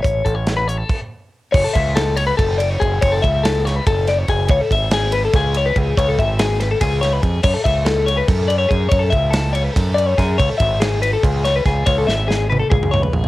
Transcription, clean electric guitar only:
\new Staff \with { instrumentName = "Clean electric guitar" } { \time 7/8 \key fis \minor \tempo 4 = 143 cis''8 a'16 cis''8 b'16 cis''16 a'8 r4 r16 | cis''16 a'16 e''8 a'8 cis''16 b'16 a'8 d''16 cis''16 gis'8 | cis''16 a'16 e''8 a'8 cis''16 b'16 a'8 d''16 cis''16 gis'8 | cis''16 a'16 e''8 gis'8 b'16 a'16 gis'8 cis''16 b'16 gis'8 |
cis''16 a'16 e''8 gis'8 b'16 a'16 gis'8 cis''16 b'16 gis'8 | cis''16 a'16 e''8 a'8 cis''16 b'16 a'8 d''16 cis''16 gis'8 | cis''16 a'16 e''8 a'8 cis''16 b'16 a'8 d''16 cis''16 gis'8 | cis''16 a'16 e''8 gis'8 b'16 a'16 gis'8 cis''16 b'16 gis'8 |
cis''16 a'16 e''8 gis'8 b'16 a'16 gis'8 cis''16 b'16 gis'8 | }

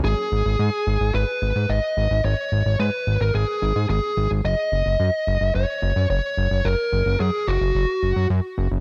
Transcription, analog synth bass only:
\new Staff \with { instrumentName = "Analog synth bass" } { \clef bass \time 4/4 \key gis \minor \tempo 4 = 109 gis,,16 r16 gis,,16 gis,,16 gis,16 r16 gis,,16 gis,,16 gis,,16 r16 gis,,16 gis,16 gis,,16 r16 gis,,16 gis,,16 | gis,,16 r16 gis,,16 gis,,16 gis,16 r16 gis,,16 gis,,16 gis,,16 r16 gis,,16 gis,16 gis,,16 r16 gis,,16 gis,,16 | fis,,16 r16 fis,,16 fis,,16 fis,16 r16 fis,,16 fis,,16 fis,,16 r16 fis,,16 fis,16 fis,,16 r16 fis,,16 fis,,16 | fis,,16 r16 fis,,16 fis,,16 fis,16 r16 fis,,16 fis,,16 fis,,16 r16 fis,,16 fis,16 fis,16 r16 fis,,16 fis,,16 | }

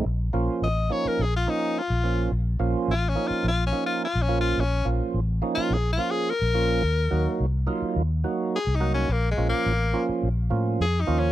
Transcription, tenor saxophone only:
\new Staff \with { instrumentName = "Tenor saxophone" } { \time 4/4 \key bes \minor \tempo 4 = 106 r4 ees''8 des''16 bes'16 aes'16 f'16 ees'8 f'4 | r4 \tuplet 3/2 { f'8 des'8 f'8 f'8 des'8 f'8 f'8 des'8 f'8 } | des'8 r8 \tuplet 3/2 { r4 f'8 aes'8 f'8 aes'8 } bes'4~ | bes'4 r2 \tuplet 3/2 { aes'8 ees'8 des'8 } |
\tuplet 3/2 { bes8 aes8 bes8~ } bes8. r4 r16 \tuplet 3/2 { aes'8 ees'8 des'8 } | }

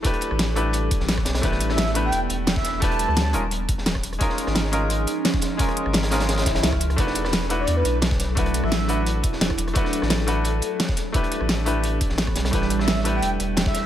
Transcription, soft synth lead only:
\new Staff \with { instrumentName = "Soft synth lead" } { \time 4/4 \key a \mixolydian \tempo 4 = 173 r1 | r8. e''8 r8 g''8 r4 e''8. | a''4. r2 r8 | r1 |
r1 | r8. b'8 r8 d''8 b'8 r4 r16 | r8. e''4 r2 r16 | r1 |
r1 | r8. e''8 r8 g''8 r4 e''8. | }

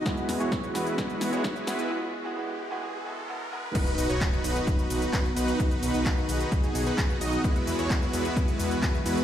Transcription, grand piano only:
\new Staff \with { instrumentName = "Grand piano" } { \time 4/4 \key b \major \tempo 4 = 130 <gis b e' fis'>8. <gis b e' fis'>16 r8 <gis b e' fis'>16 r16 <gis b e' fis'>8. <gis b e' fis'>16 r8 <gis b e' fis'>16 r16 | <gis b e' fis'>8. <gis b e' fis'>16 <gis b e' fis'>8. <gis b e' fis'>16 <gis b e' fis'>8 <gis b e' fis'>8 <gis b e' fis'>8 <gis b e' fis'>8 | r1 | r1 |
r1 | }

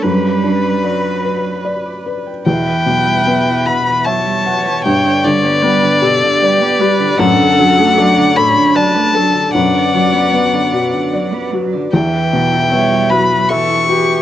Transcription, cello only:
\new Staff \with { instrumentName = "Cello" } { \clef bass \time 3/4 \key e \dorian \tempo 4 = 76 g4 fis4 r4 | b,16 e16 fis16 g16 fis16 e16 b,16 e16 fis16 g16 fis16 e16 | b,16 d16 g16 b16 g16 d16 b,16 d16 g16 b16 g16 d16 | a,16 d16 fis16 a16 fis16 d16 a,16 d16 fis16 a16 fis16 d16 |
b,16 d16 fis16 b16 fis16 d16 b,16 d16 fis16 b16 fis16 d16 | e4 g8 fis8 e4 | }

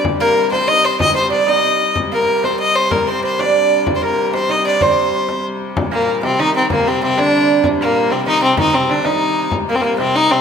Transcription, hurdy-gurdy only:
\new Staff \with { instrumentName = "Hurdy-gurdy" } { \clef bass \time 6/8 \key c \minor \tempo 4. = 127 <c g>2.~ | <c g>2. | <c g>2.~ | <c g>2.~ |
<c g>2.~ | <c g>2. | <c g>2.~ | <c g>2.~ |
<c g>2.~ | <c g>2. | <c g>2. | }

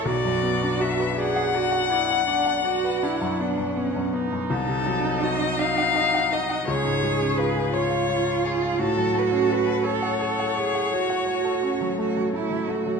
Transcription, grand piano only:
\new Staff \with { instrumentName = "Grand piano" } { \time 12/8 \key fis \minor \tempo 4. = 56 b,,16 fis,16 b16 d'16 fis'16 b'16 d''16 fis''16 d''16 fis''16 d''16 fis''16 d''16 fis''16 d''16 b'16 d'16 fis,16 b16 fis,16 b16 fis,16 b16 fis,16 | c,16 c16 ges16 ees'16 ges'16 ees'16 ees''16 ges''16 ees''16 ges''16 ees''16 ges''16 cis,16 gis,16 gis16 cis'16 eis'16 gis'16 cis''16 eis''16 cis''16 eis''16 cis''16 eis''16 | a,16 fis16 a16 cis'16 fis'16 a'16 cis''16 fis''16 cis''16 fis''16 cis''16 fis''16 cis''16 fis''16 cis''16 a'16 cis'16 fis16 a16 fis16 a16 fis16 a16 fis16 | }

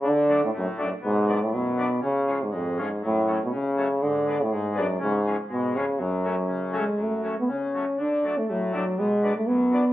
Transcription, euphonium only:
\new Staff \with { instrumentName = "Euphonium" } { \clef bass \time 2/4 \key fis \minor \tempo 4 = 121 d8. a,16 fis,8 fis,8 | gis,8. a,16 b,4 | cis8. gis,16 eis,8 gis,8 | a,8. b,16 cis4 |
d8. a,16 gis,8 fis,8 | gis,8. r16 b,8 cis8 | fis,4. gis8 | a8. b16 cis'4 |
d'8. a16 fis8 fis8 | gis8. a16 b4 | }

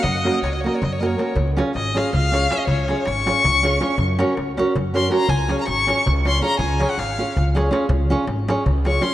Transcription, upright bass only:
\new Staff \with { instrumentName = "Upright bass" } { \clef bass \time 7/8 \key des \major \tempo 4 = 161 ges,4 des,4 ges,4. | des,4 aes,,4 des,4. | des,4 aes,,4 des,4. | ges,4 des,4 ges,4. |
des,4 aes,,4 des,4. | des,4 aes,,4 des,4. | des,4 aes,,4 des,4. | }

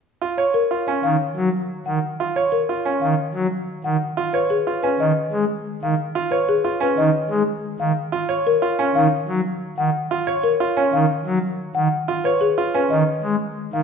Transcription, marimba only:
\new Staff \with { instrumentName = "Marimba" } { \time 6/4 \key fis \major \tempo 4 = 182 r4 cis''8 ais'8 r8 cis''8 eis''8 r2 fis''8 | r4 cis''8 ais'8 r8 cis''8 eis''8 r2 fis''8 | r4 b'8 gis'8 r8 b'8 dis''8 r2 eis''8 | r4 b'8 gis'8 r8 b'8 dis''8 r2 eis''8 |
r4 cis''8 ais'8 r8 cis''8 eis''8 r2 fis''8 | r4 cis''8 ais'8 r8 cis''8 eis''8 r2 fis''8 | r4 b'8 gis'8 r8 b'8 dis''8 r2 eis''8 | }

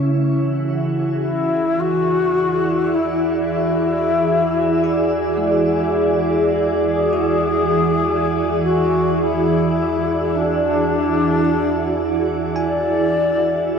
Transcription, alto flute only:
\new Staff \with { instrumentName = "Alto flute" } { \time 3/4 \key e \mixolydian \tempo 4 = 52 r4 e'8 fis'4 e'8 | e'2 r4 | gis'4. fis'8 e'4 | d'4.~ d'16 r16 d''4 | }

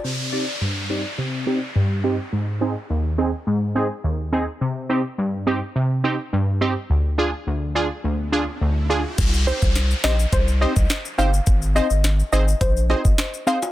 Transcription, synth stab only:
\new Staff \with { instrumentName = "Synth stab" } { \time 4/4 \key c \minor \tempo 4 = 105 << { r8 <c' ees' g'>8 r8 <c' ees' g'>8 r8 <c' ees' g'>8 r8 <c' ees' g'>8 | r8 <c' ees' aes'>8 r8 <c' ees' aes'>8 r8 <c' ees' aes'>8 r8 <c' ees' aes'>8 | r8 <c' ees' g'>8 r8 <c' ees' g'>8 r8 <c' ees' g'>8 r8 <c' ees' g'>8 | r8 <d' f' aes'>8 r8 <d' f' aes'>8 r8 <d' f' aes'>8 r8 <d' f' aes'>8 |
r8 <c' ees' g' c''>8 r8 <c' ees' g' c''>8 r8 <c' ees' g' c''>8 r8 <c' ees' g' c''>8 | r8 <c' ees' aes' c''>8 r8 <c' ees' aes' c''>8 r8 <c' ees' aes' c''>8 r8 <c' ees' aes' c''>8 | } \\ { c4 g,4 c4 g,4 | aes,4 ees,4 aes,4 ees,4 | c4 g,4 c4 g,4 | d,4 d,4 d,4 d,4 |
r1 | r1 | } >> }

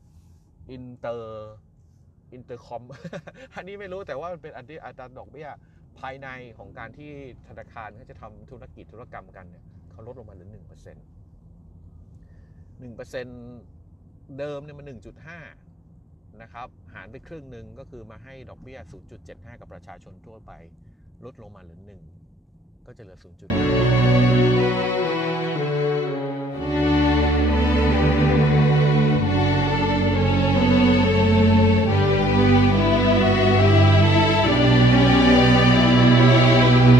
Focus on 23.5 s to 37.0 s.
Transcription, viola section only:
\new Staff \with { instrumentName = "Viola section" } { \time 3/4 \key b \minor \tempo 4 = 69 << { d'4 fis8 e8 d8 cis8 | \key d \major r2. | r2. | r2. |
r2. | } \\ { d16 fis16 b16 fis16 r2 | d'4 b4 a4 | d'4 cis'8 b8 a4 | g8 b8 b4 e'4 |
d'8 cis'8 b8 e'4. | } >> }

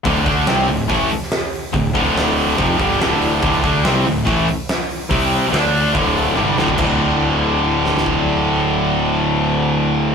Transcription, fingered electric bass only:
\new Staff \with { instrumentName = "Fingered electric bass" } { \clef bass \time 4/4 \key c \lydian \tempo 4 = 142 d,,8 d,8 c,8 d,,8 a,,8 r4. | d,,8 d,,4. f,,8 g,,8 d,,4 | d,,8 d,8 c,8 d,,8 a,,8 r4. | c,4 d,4 d,,4 g,,8 d,,8 |
d,,1~ | d,,1 | }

